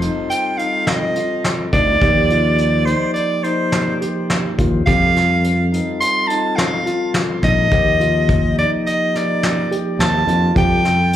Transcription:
Already playing: tonewheel organ G3 C4 F4 A4
0.02 grand piano D#4, closed hi-hat
0.30 soprano saxophone G5, closed hi-hat
0.58 grand piano D#4, soprano saxophone F5, closed hi-hat
0.87 soprano saxophone D#5, snare, closed hi-hat
1.15 grand piano F4, closed hi-hat
1.44 snare, closed hi-hat
1.73 fretless electric bass D2, grand piano D#4, soprano saxophone D5, kick, closed hi-hat
2.00 fretless electric bass D#2, tonewheel organ F3 A#3 D#4 G4, grand piano G4, kick, closed hi-hat
2.30 grand piano F4, closed hi-hat
2.58 closed hi-hat
2.85 grand piano D#4, soprano saxophone C5, closed hi-hat
3.14 soprano saxophone D5, closed hi-hat
3.43 grand piano D#4, soprano saxophone C5, closed hi-hat
3.72 snare, closed hi-hat
4.01 grand piano G4, closed hi-hat
4.30 snare, closed hi-hat
4.58 fretless electric bass D#2, grand piano F4, kick, closed hi-hat
4.85 fretless electric bass F2, tonewheel organ G3 C4 F4 A4, grand piano G4, soprano saxophone F5, kick, closed hi-hat
5.15 grand piano F4, snare, closed hi-hat
5.44 closed hi-hat
5.72 grand piano D#4, closed hi-hat
6.01 soprano saxophone C6, closed hi-hat
6.27 grand piano D#4, soprano saxophone A5, closed hi-hat
6.56 soprano saxophone F5, snare, closed hi-hat
6.86 grand piano F4, closed hi-hat
7.14 snare, closed hi-hat
7.42 fretless electric bass A#1, grand piano D#4, soprano saxophone D#5, kick, snare, closed hi-hat
7.70 fretless electric bass D#2, tonewheel organ F3 A#3 D#4 G4, grand piano G4, kick, closed hi-hat
8.00 grand piano F4, closed hi-hat
8.29 kick, closed hi-hat
8.57 grand piano D#4, soprano saxophone D5, closed hi-hat
8.87 soprano saxophone D#5, closed hi-hat
9.14 grand piano D#4, soprano saxophone D5, snare, closed hi-hat
9.43 snare, closed hi-hat
9.71 grand piano G4, closed hi-hat
9.99 fretless electric bass D#2, soprano saxophone A5, snare, closed hi-hat
10.27 fretless electric bass F2, grand piano F4, closed hi-hat
10.54 fretless electric bass F2, tonewheel organ G3 C4 F4 A4, grand piano G4, soprano saxophone G5, kick, closed hi-hat
10.84 grand piano F4, snare, closed hi-hat
11.13 closed hi-hat

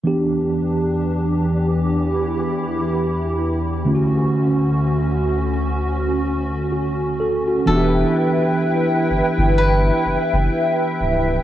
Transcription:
0.04 analog synth pad E2 E3 D4 G4, tine electric piano E3 B3 D4 G4
1.96 analog synth pad E4
3.85 analog synth pad D2 D3 C#4 F#4, tine electric piano D3 A3 C#4 F4
3.95 tine electric piano F#4
6.72 tine electric piano F#4
7.20 tine electric piano A4
7.48 tine electric piano F#4
7.66 sub bass E1, tine electric piano E3 B3 D4 F#4, analog synth pad E4 B4 E5 G5, guzheng A4
7.75 tine electric piano G4
9.10 sub bass G1
9.38 sub bass G1
9.58 guzheng B4
10.05 sub bass F#1
10.33 sub bass F#1
11.01 sub bass C#1

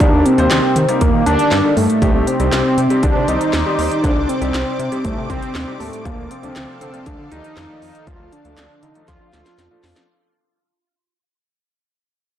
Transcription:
0.00 analog synth bass D#2, grand piano G3 A#3 D#4 G4 A#4, analog synth lead D4, kick, closed hi-hat
0.13 analog synth bass D#2
0.26 analog synth lead C4, closed hi-hat
0.38 analog synth bass D#2, grand piano G3 A#3 D#4 G4 C5, closed hi-hat
0.51 analog synth bass D#2, snare, clap, closed hi-hat
0.76 analog synth bass D#3, closed hi-hat
0.89 grand piano G3 A#3 D#4 G4 A#4, closed hi-hat
1.01 analog synth bass D#2, analog synth lead A#3, kick, closed hi-hat
1.14 analog synth bass D#3
1.26 analog synth bass D#2, grand piano D#3 G3 A#3 G4 A#4, analog synth lead D4, closed hi-hat
1.39 closed hi-hat
1.51 analog synth bass G2, snare, clap, closed hi-hat
1.64 grand piano G3 A#3 D#4 G4 A4
1.77 analog synth bass G2, analog synth lead A3, open hi-hat
1.90 closed hi-hat
2.02 analog synth bass C2, grand piano G3 C4 D4 D#4 G4, analog synth pad C5 D5 D6, kick, closed hi-hat
2.15 analog synth bass C2
2.27 analog synth lead C4, closed hi-hat
2.40 analog synth bass C2, grand piano G3 C4 D4 D#4 G4, closed hi-hat
2.52 analog synth bass C2, snare, clap, closed hi-hat
2.78 analog synth bass C3, closed hi-hat
2.90 grand piano G3 C4 D4 D#4 G4, closed hi-hat
3.03 analog synth bass C2, analog synth lead D4, kick, closed hi-hat
3.15 analog synth bass C3
3.28 analog synth bass C2, grand piano G3 C4 D#4 G4 D5, analog synth lead D#4, closed hi-hat
3.41 closed hi-hat
3.53 analog synth bass D#2, snare, clap, closed hi-hat
3.66 grand piano G3 C4 D#4 G4 D5
3.79 analog synth bass D#2, open hi-hat
3.91 closed hi-hat
4.04 analog synth bass C2, grand piano G3 C4 D4 D#4 A4, analog synth lead D4, kick, closed hi-hat
4.17 analog synth bass C2
4.22 analog synth lead D4
4.29 analog synth lead C4, closed hi-hat
4.41 analog synth bass C2, grand piano G3 C4 D4 D#4 G4, closed hi-hat
4.54 analog synth bass C2, snare, clap, closed hi-hat
4.79 analog synth bass C3, closed hi-hat
4.92 grand piano G3 C4 D4 D#4 G4, closed hi-hat
5.05 analog synth bass C2, analog synth lead A3, kick, closed hi-hat
5.17 analog synth bass C3
5.30 analog synth bass C2, grand piano G3 C4 D4 D#4 G4, analog synth lead C4, kick, closed hi-hat
5.42 closed hi-hat
5.55 analog synth bass D#2, snare, clap, closed hi-hat
5.67 grand piano G3 C4 D4 D#4 G4
5.80 analog synth bass D#2, analog synth lead A3, open hi-hat
5.93 closed hi-hat
6.05 analog synth bass D2, grand piano F3 A3 D4 F4 A4, analog synth lead A#3, analog synth pad A4 F5, kick, closed hi-hat
6.18 analog synth bass D2
6.31 analog synth lead C4, closed hi-hat
6.43 analog synth bass D2, grand piano F3 A3 D4 F4 A4, closed hi-hat
6.56 analog synth bass D2, snare, clap, closed hi-hat
6.81 analog synth bass D3, analog synth lead C4, closed hi-hat
6.93 grand piano F3 A3 D4 F4 A4, closed hi-hat
7.06 analog synth bass D2, analog synth lead D4, kick, closed hi-hat
7.19 analog synth bass D3
7.31 analog synth bass D2, grand piano F3 A3 F4 G4 D5, analog synth lead D#4, closed hi-hat
7.44 closed hi-hat
7.57 analog synth bass F2, snare, clap, closed hi-hat
7.69 grand piano F3 A3 F4 A4 D5
7.82 analog synth bass F2, open hi-hat
7.95 closed hi-hat
8.07 analog synth bass D2, grand piano F3 A3 D4 F4 A4, analog synth lead F4, kick, closed hi-hat
8.20 analog synth bass D2
8.33 analog synth lead D4, closed hi-hat
8.45 analog synth bass D2, grand piano F3 A3 D4 F4 A4, closed hi-hat
8.57 analog synth bass D2, snare, clap, closed hi-hat
8.83 analog synth bass D3, analog synth lead D#4, closed hi-hat
8.95 grand piano F3 A3 D4 F4 A4, closed hi-hat
9.08 analog synth bass D2, analog synth lead F4, kick, snare, closed hi-hat
9.21 analog synth bass D3
9.33 analog synth bass D2, grand piano F3 A3 D4 F4 A4, analog synth lead F4, snare, closed hi-hat
9.46 snare, closed hi-hat
9.58 analog synth bass F2, snare, closed hi-hat
9.71 grand piano F3 A3 D4 F4 A4
9.84 analog synth bass F2, snare, open hi-hat
9.96 snare, closed hi-hat

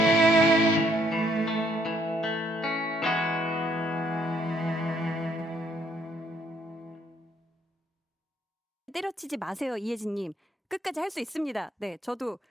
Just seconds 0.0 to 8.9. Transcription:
Already playing: clean electric guitar E3 C#4 C#5, cello E4
0.06 distorted electric guitar E3 A3 C#4 E4, clean electric guitar A3
0.41 distorted electric guitar E3 A3 C#4 E4, clean electric guitar C#4
0.76 clean electric guitar E3, cello A3
1.12 clean electric guitar E3
1.48 clean electric guitar A3
1.85 clean electric guitar E3
2.24 clean electric guitar A3
2.64 clean electric guitar C#4
3.02 clean electric guitar E3 G#3 B3 F#4, cello E3

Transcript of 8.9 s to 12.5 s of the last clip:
때려치지 마세요, 이혜진님. 끝까지 할수 있습니다. 네. 저도